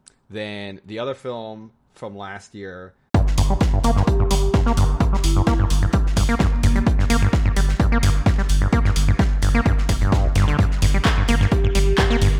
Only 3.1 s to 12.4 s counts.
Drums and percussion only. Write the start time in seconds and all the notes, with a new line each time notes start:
3.14 kick, closed hi-hat
3.27 snare
3.38 closed hi-hat, open hi-hat
3.61 kick, snare, closed hi-hat
3.84 closed hi-hat, open hi-hat
3.97 snare
4.07 kick, closed hi-hat
4.31 closed hi-hat, open hi-hat
4.54 kick, snare, closed hi-hat
4.66 snare
4.77 closed hi-hat, open hi-hat
5.00 kick, closed hi-hat
5.14 snare
5.23 closed hi-hat, open hi-hat
5.47 kick, snare, closed hi-hat
5.70 closed hi-hat, open hi-hat
5.93 kick, closed hi-hat
6.06 snare
6.16 kick, open hi-hat
6.30 closed hi-hat
6.39 kick, snare, closed hi-hat
6.63 closed hi-hat, open hi-hat
6.76 closed hi-hat
6.87 kick, closed hi-hat
6.99 snare
7.10 closed hi-hat, open hi-hat
7.33 kick, snare, closed hi-hat
7.56 closed hi-hat, open hi-hat
7.69 snare
7.80 kick, closed hi-hat
8.03 closed hi-hat, open hi-hat
8.26 kick, snare, closed hi-hat
8.38 snare
8.49 closed hi-hat, open hi-hat
8.73 kick, closed hi-hat
8.85 snare
8.96 closed hi-hat, open hi-hat
9.19 kick, snare, closed hi-hat
9.42 closed hi-hat, open hi-hat
9.66 kick, closed hi-hat
9.78 snare
9.89 kick, open hi-hat
10.02 closed hi-hat
10.12 kick, snare, closed hi-hat
10.35 snare, closed hi-hat, open hi-hat
10.48 closed hi-hat
10.59 kick, closed hi-hat
10.71 snare
10.82 closed hi-hat, open hi-hat
11.05 kick, snare, clap, closed hi-hat
11.28 closed hi-hat, open hi-hat
11.41 snare
11.52 kick, closed hi-hat
11.75 closed hi-hat, open hi-hat
11.98 kick, snare, clap, closed hi-hat
12.10 snare
12.22 closed hi-hat, open hi-hat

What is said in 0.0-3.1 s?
then the other film from last year